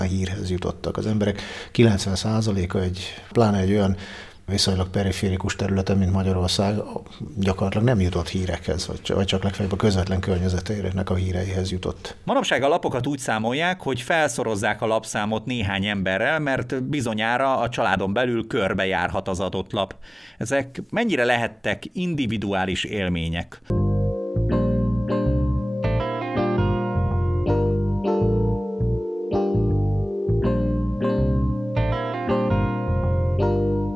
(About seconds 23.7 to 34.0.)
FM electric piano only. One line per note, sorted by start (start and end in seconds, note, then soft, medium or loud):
23.70 24.50 G3 medium
23.70 24.52 D4 medium
23.70 24.53 F4 medium
23.70 24.53 A#4 medium
23.70 24.38 C5 medium
24.49 24.99 A#2 medium
24.49 24.99 G3 medium
24.49 25.00 D4 medium
24.49 25.01 C5 medium
25.08 26.18 A#2 medium
25.08 26.18 G3 medium
25.08 26.19 D4 medium
25.08 26.20 C5 medium
26.35 27.32 A#2 medium
26.35 27.33 G3 medium
26.35 27.33 D4 medium
26.35 27.34 F4 medium
27.46 27.95 G3 medium
27.46 27.96 D4 medium
27.46 27.96 F4 medium
27.46 27.97 A#4 medium
28.04 29.14 G3 medium
28.04 29.15 D4 medium
28.04 29.15 F4 medium
28.04 29.16 A4 medium
29.31 30.28 G3 medium
29.31 30.29 D4 medium
29.31 30.30 F4 medium
29.31 30.30 G4 medium
30.42 30.91 A#2 medium
30.42 30.92 G3 medium
30.42 30.93 D4 medium
30.42 30.93 C5 medium
31.01 32.11 A#2 medium
31.01 32.11 G3 medium
31.01 31.08 C4 medium
31.01 32.12 C5 medium
31.09 32.15 D4 medium
32.27 33.25 A#2 medium
32.27 33.25 G3 medium
32.27 33.26 D4 medium
32.27 33.27 C5 medium
33.39 33.88 G3 medium
33.39 33.88 D4 medium
33.39 33.89 F4 medium
33.39 33.90 A#4 medium